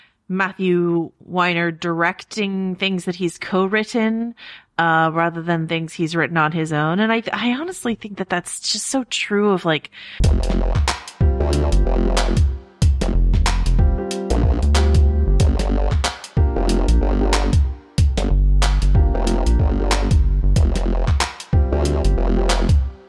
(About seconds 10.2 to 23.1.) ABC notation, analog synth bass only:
X:1
M:4/4
L:1/16
Q:"Swing 16ths" 1/4=93
K:Fmix
V:1 name="Analog synth bass" clef=bass
z8 z G,,, z6 | z2 F,,,3 F,,,2 z4 D,,4 G,,, | z8 z B,,, z6 | z2 G,,,3 G,,,2 z2 B,,, z3 G,,,2 G,,, |
z8 z G,,, z6 |]